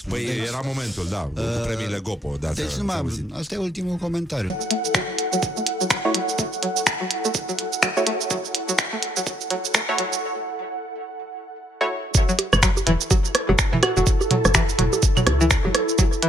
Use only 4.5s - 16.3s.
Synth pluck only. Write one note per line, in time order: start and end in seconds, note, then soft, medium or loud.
4.71 4.73 A3 medium
4.95 4.98 F#3 medium
5.33 5.35 F#3 medium
5.57 5.59 A3 medium
5.81 5.83 F#3 medium
6.15 6.18 F#3 medium
6.39 6.41 A3 medium
6.62 6.66 F#3 medium
7.01 7.03 F#3 medium
7.25 7.27 A3 medium
7.49 7.51 F#3 medium
7.83 7.86 F#3 medium
8.07 8.09 A3 medium
8.31 8.34 F#3 medium
8.69 8.71 F#3 medium
8.93 8.95 A3 medium
9.17 9.19 F#3 medium
9.50 9.54 F#3 medium
9.75 9.77 A3 medium
9.99 10.02 F#3 medium
12.29 12.31 F#3 medium
12.63 12.66 F#3 medium
12.87 12.92 E3 loud
13.11 13.14 F#3 medium
13.49 13.51 F#3 medium
13.73 13.77 E3 loud
13.97 13.99 F#3 medium
14.31 14.34 F#3 medium
14.55 14.60 E3 loud
14.79 14.82 F#3 medium
15.17 15.19 F#3 medium
15.41 15.45 E3 loud
15.65 15.67 F#3 medium
15.99 16.02 F#3 medium
16.23 16.28 E3 loud